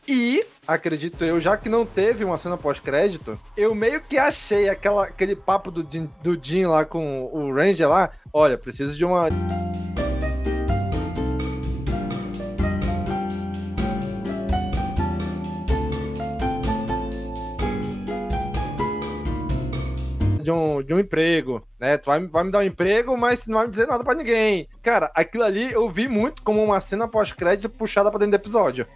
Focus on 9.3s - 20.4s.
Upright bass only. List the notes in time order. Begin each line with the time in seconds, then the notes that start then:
Already playing: F2
9.97 C2
10.68 G2
10.92 F2
11.15 C2
11.87 A#1
12.58 F2
12.82 F2
13.06 F2
13.77 A1
14.49 E2
14.73 E2
14.96 E2
15.68 D2
16.39 A1
16.63 A1
16.88 A1
17.59 G1
18.30 D2
18.54 D2
18.78 D2
19.49 C2
20.21 G2